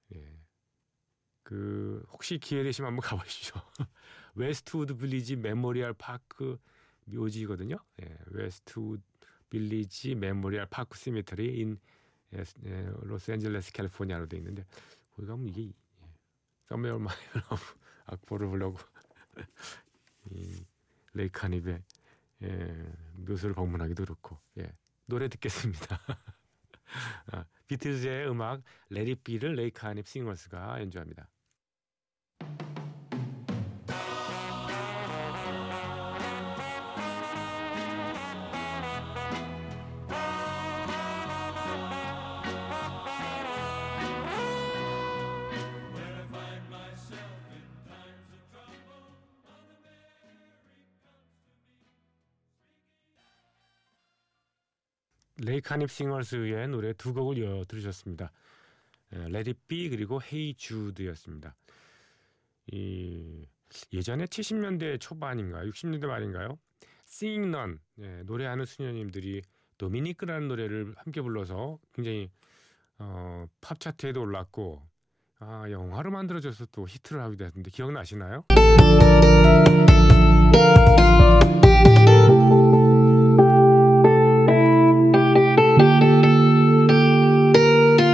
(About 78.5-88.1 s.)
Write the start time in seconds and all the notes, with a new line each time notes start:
Already playing: A1 D3 A3 C4 F4
78.56 A4
78.76 A1 D3 F3 D4 A4 D5, cajon bass
78.81 F4
79.00 A1 A#4, cajon bass
79.22 A#4, cajon slap
79.30 cajon slap
79.37 cajon slap
79.44 E5, cajon slap
79.66 cajon slap
79.88 A1 A4, cajon slap
80.10 A1, cajon bass
80.32 cajon slap
80.53 A#4 F5, cajon slap
80.76 A1, cajon bass
80.87 A1, cajon bass
80.98 F4
81.19 A1 D5, cajon slap
81.41 cajon slap
81.63 A1 G4, cajon bass
81.85 A2 G4, cajon bass
81.96 cajon slap
82.07 A4 A#4
82.14 cajon slap
82.22 cajon slap
82.26 C3 A3 E4 G4
82.31 G4
82.51 A4
82.73 A4
83.38 G4
84.04 A4
84.48 E4
85.14 G4
85.35 G4
85.57 A4
85.76 D3 A#3 F4 G4
85.82 G4
86.01 A4
86.23 A4
86.89 G4
87.54 A#4
87.98 F4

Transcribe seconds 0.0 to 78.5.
예. 그 혹시 기회 되시면 한번 가보시죠. 웨스트우드 빌리지 메모리얼 파크 묘지거든요. 예, 웨스트우드 빌리지 Memorial Park Cemetery in 예, 예, 로스앤젤레스 캘리포니아로 돼 있는데 거기 가면 이게 예, Somewhere My Love 악보를 보려고 이 레이카닙의 예, 묘소를 방문하기도 그렇고 예, 노래 듣겠습니다. 아, 비틀즈의 음악 Let It Be를 레이카닙 싱어스가 연주합니다. 레이카닙 싱어스의 노래 두 곡을 이어 들으셨습니다. Let It Be 그리고 Hey Jude였습니다. 이 예전에 70년대 초반인가 60년대 말인가요? None 예, 노래하는 수녀님들이 도미니크라는 노래를 함께 불러서 굉장히 어, 팝 차트에도 올랐고 아 영화로 만들어져서 또 히트를 하기도 했는데 기억나시나요?